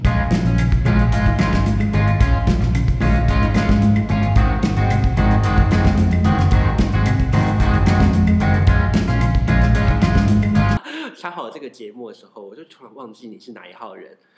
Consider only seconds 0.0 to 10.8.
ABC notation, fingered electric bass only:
X:1
M:4/4
L:1/16
Q:1/4=111
K:Bbm
V:1 name="Fingered electric bass" clef=bass
B,,, z2 B,,,2 z B,,,2 A,,,3 A,,3 A,,,2 | B,,, z2 B,,,2 z B,,,2 A,,,3 A,,3 A,,,2 | A,,, z2 A,,,2 z A,,,2 G,,,3 F,,3 G,,,2 | A,,, z2 A,,,2 z A,,,2 G,,,3 F,,3 G,,,2 |
B,,, z2 B,,,2 z B,,,2 A,,,3 A,,3 A,,,2 |]